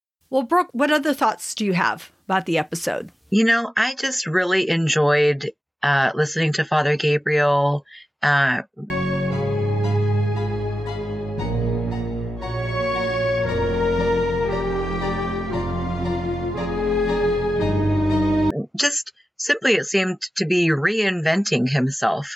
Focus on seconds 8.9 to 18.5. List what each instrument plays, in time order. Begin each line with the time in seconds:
Already playing: double bass section F#1, cello section F#2, harp F#2 C#3 C#4 F#4, viola section C#5, clarinet C#5, violin section C#6
9.31 double bass section G#1, harp G#2, cello section G#2, clarinet G#4, viola section G#4, violin section F5 G#5 B5
9.83 harp G#3, violin section F5 B5
10.33 double bass section G#1, cello section G#2, harp F4, violin section F5 B5
10.85 harp C#4, violin section F5 B5
11.37 double bass section A#1, harp A#2, cello section A#2, timpani A#2, violin section F#5 A#5
11.88 harp A#3, violin section F#5 A#5
12.39 double bass section A#1, cello section A#2, harp F#4, viola section C#5, clarinet C#5, violin section F#5 A#5 C#6
12.91 harp C#4, violin section F#5 A#5
13.44 double bass section F1, harp F2, cello section F2, viola section A#4, clarinet A#4, violin section A#5
13.49 violin section D5
13.97 harp F3, violin section D5 A#5
14.48 double bass section F1, cello section F2, viola section G4, clarinet G4, harp G#4, violin section D5 G5 A#5
15.00 harp D4, violin section D5 A#5
15.50 double bass section F1, cello section F2, harp F2, viola section F4, clarinet F4, violin section D5 F5 A#5
16.02 harp F3, violin section D5 A#5
16.54 double bass section F1, cello section F2, viola section G#4, harp G#4, clarinet G#4, violin section D5 G#5 A#5
17.07 harp D4, violin section D5 A#5
17.59 double bass section G1, cello section G2, harp G2, clarinet D#4, viola section D#4, violin section D#5 A#5
18.11 harp G3, violin section D#5 A#5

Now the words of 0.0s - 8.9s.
Well, Brooke, what other thoughts do you have about the episode? You know, I just really enjoyed uh, listening to Father Gabriel. Uh,